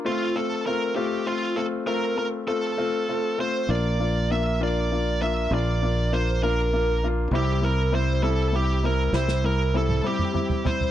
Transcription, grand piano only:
X:1
M:6/8
L:1/8
Q:3/8=66
K:F
V:1 name="Grand piano"
[A,CF] [A,CF] [A,CF] [A,CF] [A,CF] [A,CF] | [A,CF] [A,CF] [A,CF] [A,CF] [A,CF] [A,CF] | [B,DF] [B,DF] [B,DF] [B,DF] [B,DF] [B,DF] | [B,DF] [B,DF] [B,DF] [B,DF] [B,DF] [B,DF] |
[G,CE] [G,CE] [G,CE] [G,CE] [G,CE] [G,CE] | [G,CE] [G,CE] [G,CE] [G,CE] [G,CE] [G,CE] |]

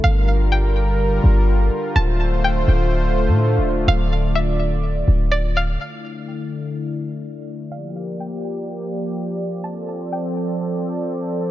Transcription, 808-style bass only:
X:1
M:4/4
L:1/16
Q:1/4=125
K:Dm
V:1 name="808-style bass" clef=bass
G,,,8- G,,,2 G,,,4 z2 | D,,,6 D,,,4- D,,, A,,2- A,,/2 D,,,2- D,,,/2 | D,,,8- D,,,2 D,,,6 | z16 |
z16 | z16 |]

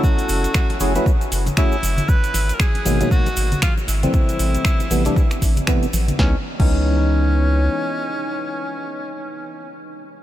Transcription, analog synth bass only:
X:1
M:4/4
L:1/16
Q:"Swing 16ths" 1/4=117
K:C#m
V:1 name="Analog synth bass" clef=bass
z2 F,,, z3 F,,, z3 F,,, z3 F,,, z | z2 G,,, z3 G,,, z3 G,,, z3 G,,, z | z2 A,,, z3 A,,, z3 A,,, z3 A,,, z | C,, z2 C,,8- C,, z4 |
z16 |]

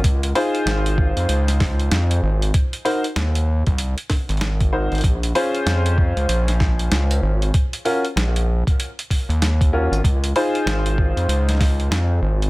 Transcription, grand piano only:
X:1
M:4/4
L:1/8
Q:"Swing 16ths" 1/4=96
K:Db
V:1 name="Grand piano"
z [EFAc]6- [EFAc] | z [EGBc] z4 z [EGBc] | z [DFAc]6- [DFAc] | z [DFGB] z4 z [DFGB] |
z [EFAc]6- [EFAc] |]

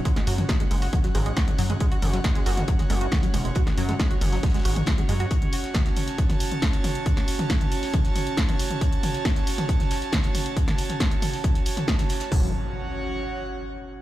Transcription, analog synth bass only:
X:1
M:4/4
L:1/8
Q:1/4=137
K:F#m
V:1 name="Analog synth bass" clef=bass
z F,, z F,,, z G,,, z F,, | z F,,, z F,,, z F,,, z E,,, | z F,, z F,,, z G,,, z F,, | z8 |
z8 | z8 | z8 | F,,, z6 z |]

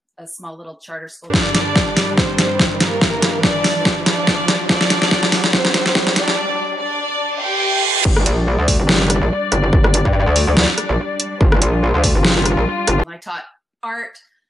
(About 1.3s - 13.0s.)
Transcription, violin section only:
X:1
M:4/4
L:1/8
Q:"Swing 16ths" 1/4=143
K:Gm
V:1 name="Violin section"
[Dd]4 [Cc]3 [B,B]- | [B,B]2 [Dd]3 [Dd]3 | [Dd]4 [Cc]3 [Dd]- | [Dd]2 [Dd]3 [Gg]3 |
z8 | z8 | z8 |]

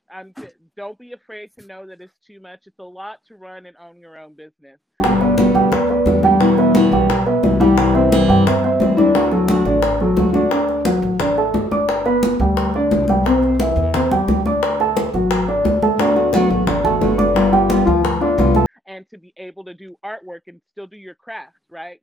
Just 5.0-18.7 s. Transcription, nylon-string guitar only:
X:1
M:4/4
L:1/8
Q:1/4=175
K:Dmix
V:1 name="Nylon-string guitar"
[B,,D,G,B,G]2 [B,,D,G,B,G]2 z2 [D,G,B,G] [D,G,B,G] | [B,,E,G,B,E]2 [B,,E,G,B,E]2 z2 [E,G,B,E] [E,G,B,E] | [C,E,G,CE]2 [C,E,G,CE]2 z2 [E,G,CE] [E,G,CE] | [D,A,DF]2 [D,A,DF]2 z2 [D,A,DF] [A,DF] |
z8 | z8 | z8 | z8 |
[D,A,B,F] [A,B,F] [D,A,B,F] [A,B,F] z [A,B,F] [D,A,B,F]2 | [G,B,=F] [B,F] [G,B,F] [B,F] z [B,F] [G,B,F]2 |]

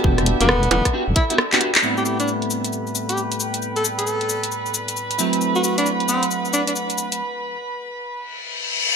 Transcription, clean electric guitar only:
X:1
M:4/4
L:1/16
Q:"Swing 16ths" 1/4=134
K:Ador
V:1 name="Clean electric guitar"
[B,DFG]3 [B,DFG] z4 [B,DFG] z2 [B,DFG] z [B,DFG] [B,DFG] z | [A,,G,B,CE]16- | [A,,G,B,CE]12- [A,,G,B,CE]2 [F,A,CE]2- | [F,A,CE]16 |
z16 |]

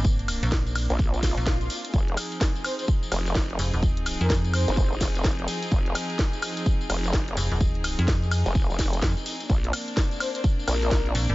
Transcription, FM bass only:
X:1
M:4/4
L:1/16
Q:"Swing 16ths" 1/4=127
K:Fdor
V:1 name="FM bass" clef=bass
A,,,3 B,,,4 z4 B,,,3 z2 | z12 z2 F,,, E,,,- | E,,,3 F,,4 z8 z | z12 z2 F,,, E,,,- |
E,,,3 F,,4 z4 z F,, z3 | z12 z2 B,,, A,,, |]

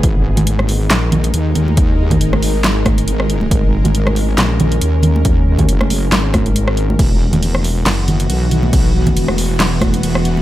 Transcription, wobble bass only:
X:1
M:4/4
L:1/8
Q:"Swing 16ths" 1/4=138
K:G#m
V:1 name="Wobble bass" clef=bass
G,,,4 A,,,2 D,,2- | D,,2 G,,,4 G,,,2 | G,,,4 A,,,2 D,,2- | D,,2 F,,,2 G,,,4 |
E,,,4 F,,,2 B,,,2- | B,,,2 E,,,4 E,,,2 |]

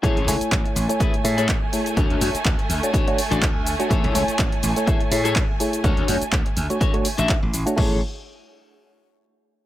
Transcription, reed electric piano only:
X:1
M:4/4
L:1/16
Q:"Swing 16ths" 1/4=124
K:A
V:1 name="Reed electric piano"
[A,EGc] z [A,Ecg]4- [A,Ecg] [A,Ecg]3 [A,EGc] [A,EGc] z2 [A,EGc]2 | [A,DFc] z [A,DFc] z4 [A,DFc] z [A,DFc] z4 z [A,DFc] | [A,EGc] z [A,Ecg]4- [A,Ecg] [A,Ecg]3 [A,EGc] [A,EGc] z2 [A,EGc]2 | [A,DFc] z [A,DFc] z4 [A,DFc] z [A,DFc] z4 z [A,DFc] |
[A,EGc]2 z12 z2 |]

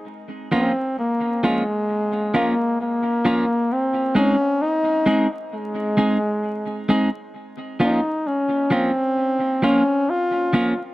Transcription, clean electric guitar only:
X:1
M:4/4
L:1/8
Q:"Swing 16ths" 1/4=66
K:Bbm
V:1 name="Clean electric guitar"
z [F,B,DF] z [F,B,DF] z [F,B,DF] z [F,B,DF] | z [A,CEA] z [A,CEA] z [A,CEA] z [A,CEA] | z [F,B,DF] z [F,B,DF] z [F,B,DF] z [F,B,DF] |]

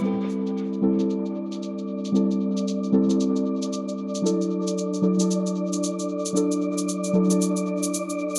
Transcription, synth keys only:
X:1
M:4/4
L:1/16
Q:"Swing 16ths" 1/4=114
K:Ador
V:1 name="Synth keys"
[G,CEA]6 [G,CEA] [G,CEA]8- [G,CEA] | [G,CEA]6 [G,CEA] [G,CEA]8- [G,CEA] | [F,DEA]6 [F,DEA] [F,DEA]8- [F,DEA] | [F,DEA]6 [F,DEA] [F,DEA]8- [F,DEA] |]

